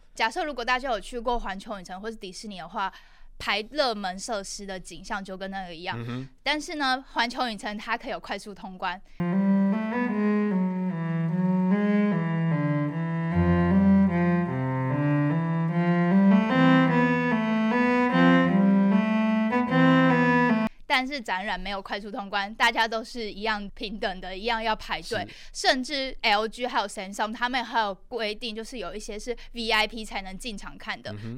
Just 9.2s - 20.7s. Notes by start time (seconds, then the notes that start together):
Already playing: F3
9.32 G3
9.72 A3
9.93 B3
10.11 G#3
10.51 F#3
10.91 E3
11.31 F#3
11.71 G#3
12.12 E3
12.51 D3
12.92 E3
13.32 F2 F3
13.71 G3
14.10 F3
14.50 C3
14.90 D3
15.30 E3
15.71 F3
16.11 G3
16.31 A3
16.50 E3 C4
16.90 B3
17.31 A3
17.71 B3
18.12 F3 C4
18.51 G3
18.91 A3
19.51 B3
19.70 E3 C4
20.10 B3
20.49 A3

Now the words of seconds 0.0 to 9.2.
假设如果大家有去过环球影城或是迪士尼的话。排热门设施的景象就跟那个一样，嗯、但是呢，环球影城它可以有快速通关。